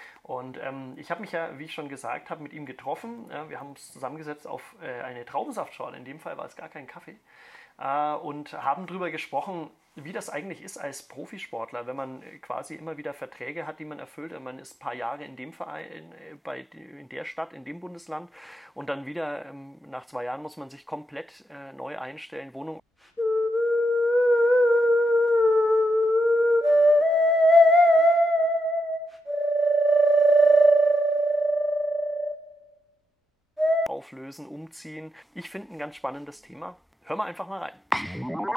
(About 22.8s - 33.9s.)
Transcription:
23.18 23.23 A#4 soft
23.22 23.51 A4 soft
23.51 24.13 A#4 medium
24.13 24.30 B4 medium
24.30 24.48 A#4 medium
24.48 24.64 B4 medium
24.64 25.28 A#4 medium
25.28 25.40 A#4 medium
25.40 26.03 A4 medium
26.03 26.16 A4 medium
26.16 26.62 A#4 medium
26.63 27.03 D5 medium
27.01 27.72 E5 medium
27.72 27.87 F5 medium
27.87 28.11 E5 medium
28.11 28.26 F5 medium
28.26 28.97 E5 medium
29.27 32.29 D5 medium
33.59 33.86 E5 medium

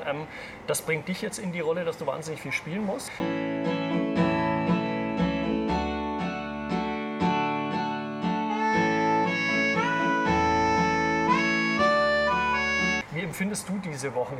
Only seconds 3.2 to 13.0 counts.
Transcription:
3.20 3.85 A1 medium
3.20 3.63 E3 medium
3.20 3.65 A3 medium
3.20 3.65 C#4 medium
3.20 3.66 E4 medium
3.64 3.90 E3 medium
3.64 3.90 A3 medium
3.64 3.90 C#4 medium
3.64 3.89 E4 medium
3.90 4.15 A3 soft
3.90 4.16 C#4 soft
3.90 4.16 E4 soft
4.15 4.56 E1 medium
4.15 4.66 A2 medium
4.15 4.65 E3 medium
4.15 4.67 A3 medium
4.15 4.67 C#4 medium
4.15 4.67 E4 medium
4.66 5.10 B1 medium
4.66 5.16 E3 medium
4.66 5.18 A3 medium
4.66 5.18 C#4 medium
4.66 5.19 E4 medium
5.17 5.61 C#2 medium
5.17 5.43 E3 medium
5.17 5.43 A3 medium
5.17 5.43 C#4 medium
5.17 5.41 E4 medium
5.42 5.67 A3 soft
5.42 5.69 C#4 soft
5.42 5.68 E4 soft
5.68 6.90 D2 medium
5.68 6.18 D3 medium
5.68 6.19 A3 medium
5.68 6.19 D4 medium
5.68 6.20 F#4 medium
6.19 6.68 D3 medium
6.19 6.70 A3 medium
6.19 6.70 D4 medium
6.19 6.71 F#4 medium
6.69 7.19 D3 medium
6.69 7.20 A3 medium
6.69 7.20 D4 medium
6.69 7.21 F#4 medium
7.20 8.43 A1 medium
7.20 7.70 D3 medium
7.20 7.71 A3 medium
7.20 7.72 D4 medium
7.20 7.72 F#4 medium
7.71 8.20 D3 medium
7.71 8.21 A3 medium
7.71 8.22 D4 medium
7.71 8.23 F#4 medium
8.22 8.73 D3 medium
8.22 8.72 A3 medium
8.22 8.74 D4 medium
8.22 8.74 F#4 medium
8.50 9.21 A4 medium
8.72 9.95 A1 medium
8.72 9.24 A2 medium
8.72 9.22 E3 medium
8.72 9.23 A3 medium
8.72 9.24 C#4 medium
8.72 9.25 E4 medium
9.23 9.49 E3 soft
9.23 9.50 A3 medium
9.23 9.49 C#4 medium
9.23 9.47 E4 medium
9.23 9.73 C#5 medium
9.48 9.73 A3 soft
9.48 9.74 C#4 soft
9.48 9.74 E4 soft
9.74 10.00 E3 medium
9.74 10.00 A3 medium
9.74 9.99 C#4 medium
9.74 9.98 E4 medium
9.74 10.28 B4 medium
9.99 10.25 A3 soft
9.99 10.25 C#4 soft
9.99 10.25 E4 soft
10.25 11.48 E1 medium
10.25 10.76 A2 medium
10.25 10.74 E3 medium
10.25 10.76 A3 medium
10.25 10.76 C#4 medium
10.25 10.77 E4 medium
10.25 11.27 A4 medium
10.75 11.25 E3 soft
10.75 11.27 A3 soft
10.75 11.27 C#4 medium
10.75 11.28 E4 medium
11.26 11.77 E3 medium
11.26 11.78 A3 medium
11.26 11.79 C#4 medium
11.26 11.79 E4 medium
11.26 11.75 C#5 medium
11.78 13.00 D2 medium
11.78 12.28 D3 medium
11.78 12.28 A3 medium
11.78 12.30 D4 medium
11.78 12.31 F#4 medium
11.78 12.31 D5 medium
12.29 12.78 D3 soft
12.29 12.79 A3 medium
12.29 12.80 D4 medium
12.29 12.81 F#4 medium
12.29 12.56 B4 medium
12.55 13.01 C#5 medium
12.79 13.01 D3 medium
12.79 13.01 A3 soft
12.79 13.01 D4 medium
12.79 13.01 F#4 medium

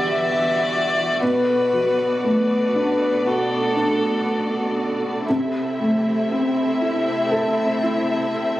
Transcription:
0.00 1.18 E2 medium
0.00 0.17 D3 soft
0.00 1.18 E3 soft
0.00 1.24 G3 soft
0.00 1.19 B3 soft
0.00 5.25 F#4 soft
0.00 1.18 G4 soft
0.00 0.22 D5 medium
0.00 1.20 E5 medium
0.23 1.20 D5 medium
1.22 5.25 B2 medium
1.22 5.25 B3 medium
1.22 8.60 A4 soft
1.22 2.21 B4 medium
1.22 5.25 D5 medium
1.73 3.73 F#3 soft
2.24 4.24 A3 soft
2.24 3.30 B4 medium
2.75 3.75 D4 soft
3.26 5.25 F#4 soft
3.26 4.79 A4 medium
3.76 5.25 D4 soft
5.29 8.60 C3 medium
5.29 8.60 C4 medium
5.29 8.60 E4 medium
5.29 8.60 E5 medium
5.80 7.79 A3 soft
6.31 8.31 C4 soft
6.81 7.81 E4 soft
7.31 8.60 A4 soft
7.83 8.60 E4 soft

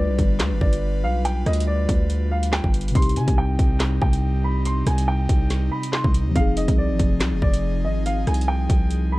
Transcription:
0.00 0.10 D2 loud
0.00 2.89 G3 medium
0.00 2.91 G3 medium
0.00 2.91 D4 medium
0.00 2.92 F4 medium
0.00 2.92 B4 medium
0.00 2.94 B4 medium
0.00 0.57 D5 medium
0.09 0.18 B1 loud
0.19 0.41 G1 loud
0.19 kick loud
0.19 closed hi-hat medium
0.40 0.53 D2 loud
0.40 snare loud
0.40 clap loud
0.40 closed hi-hat medium
0.51 0.61 G1 loud
0.61 1.05 G1 loud
0.61 1.01 D5 medium
0.61 kick loud
0.73 closed hi-hat medium
1.04 1.44 B1 loud
1.04 1.20 F5 medium
1.25 1.41 G5 medium
1.25 closed hi-hat medium
1.46 1.87 D2 loud
1.46 1.63 D#5 medium
1.46 cross-stick medium
1.46 closed hi-hat medium
1.53 closed hi-hat medium
1.60 closed hi-hat medium
1.67 2.27 D5 medium
1.89 2.61 D2 loud
1.89 kick loud
1.89 closed hi-hat medium
2.10 closed hi-hat medium
2.31 2.48 F5 medium
2.43 closed hi-hat medium
2.53 2.69 G5 medium
2.53 snare loud
2.53 clap medium
2.64 2.94 G1 loud
2.64 kick loud
2.74 closed hi-hat medium
2.81 closed hi-hat medium
2.88 6.29 C3 medium
2.88 closed hi-hat medium
2.94 3.18 C2 loud
2.94 6.32 C3 medium
2.94 6.32 G3 medium
2.94 6.31 C4 medium
2.94 9.19 D#4 medium
2.94 6.32 D#4 medium
2.94 3.11 C6 loud
2.94 kick loud
2.94 closed hi-hat medium
3.00 6.34 G4 medium
3.00 closed hi-hat medium
3.09 closed hi-hat medium
3.16 3.27 C3 loud
3.16 3.33 G#5 medium
3.16 closed hi-hat medium
3.28 3.58 C2 loud
3.28 kick loud
3.28 closed hi-hat medium
3.38 3.98 G5 medium
3.59 4.00 C2 loud
3.59 kick loud
3.59 closed hi-hat medium
3.80 snare loud
3.80 clap loud
3.80 closed hi-hat medium
4.02 4.83 C2 loud
4.02 4.42 G5 medium
4.02 kick loud
4.13 closed hi-hat medium
4.44 4.60 B5 medium
4.65 4.82 C6 medium
4.65 closed hi-hat medium
4.87 5.27 C2 loud
4.87 5.03 G#5 medium
4.87 cross-stick medium
4.87 closed hi-hat medium
4.98 closed hi-hat medium
5.08 5.68 G5 medium
5.29 5.70 C2 loud
5.29 kick loud
5.29 closed hi-hat medium
5.50 snare medium
5.50 closed hi-hat medium
5.71 5.88 B5 medium
5.83 closed hi-hat medium
5.92 6.09 C6 medium
5.92 snare loud
5.92 clap medium
6.04 6.27 C2 loud
6.04 kick loud
6.14 closed hi-hat medium
6.26 6.35 D#2 loud
6.31 9.19 F3 medium
6.31 9.19 C4 medium
6.36 6.67 F1 loud
6.36 9.19 F3 medium
6.36 9.19 D#4 medium
6.36 9.19 G#4 medium
6.36 6.52 F5 medium
6.36 kick loud
6.36 closed hi-hat medium
6.40 9.19 G#4 medium
6.57 6.73 D#5 medium
6.57 closed hi-hat medium
6.68 6.91 C2 loud
6.68 kick loud
6.68 closed hi-hat medium
6.78 7.38 D5 medium
6.89 6.99 G#1 loud
6.99 7.22 F1 loud
6.99 kick loud
6.99 closed hi-hat medium
7.20 7.34 C2 loud
7.20 snare loud
7.20 clap loud
7.20 closed hi-hat medium
7.32 7.42 F1 loud
7.42 7.86 F1 loud
7.42 7.82 D5 medium
7.42 kick loud
7.54 closed hi-hat medium
7.84 8.25 G#1 loud
7.84 8.01 D#5 medium
8.06 8.22 F5 medium
8.06 closed hi-hat medium
8.27 8.68 C2 loud
8.27 8.43 G#5 medium
8.27 cross-stick medium
8.27 closed hi-hat medium
8.34 closed hi-hat medium
8.41 closed hi-hat medium
8.48 9.08 G5 medium
8.70 9.19 C2 loud
8.70 kick loud
8.70 closed hi-hat medium
8.91 closed hi-hat medium
9.12 9.19 B5 medium

